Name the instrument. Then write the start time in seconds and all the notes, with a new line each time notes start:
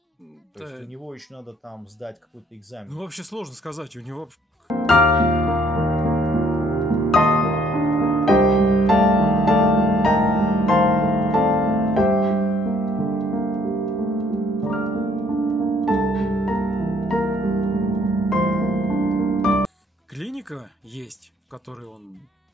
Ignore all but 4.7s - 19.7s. grand piano
Already playing: G2 D3 E3 F3 A#3 C4 G5 C6 E6 G6
4.89 D#2 F5 A#5 D6 F6
5.20 A#2
5.47 A#3
5.76 D#3
6.05 A#3
6.34 A#2
6.62 C3
6.90 A#2
7.14 D#3 D#5 A5 C6 D#6
7.44 A#3
7.74 D4
8.01 A#3
8.28 C2 G4 C5 D#5 G5
8.59 G2
8.89 A3 A4 D5 F5 A5
9.19 D#3
9.47 A3 A4 D5 F5 A5
9.78 G2
10.05 A2 A#4 D#5 G5 A#5
10.39 G2
10.68 D#3 C5 F5 A5 C6
11.01 A3
11.34 C4 A4 D5 F5 A5
11.67 A3
11.96 G2 G4 C5 E5 G5
12.30 G3
12.66 A#3
12.98 D3
13.33 A#3
13.65 G3
13.98 A3
14.31 G3
14.63 D3 D5 A#5
14.70 D6 F6
14.95 A#3
15.29 D4
15.60 A#3
15.88 C2 A4 A5
16.21 G2
16.48 A#3 A#4 A#5
16.79 E3
17.11 A#3 A#4 A#5
17.43 G2
17.72 A2
18.03 G2
18.32 E3 C5 C6
18.61 A#3
18.90 D4
19.19 A#3
19.44 C2 D5 D6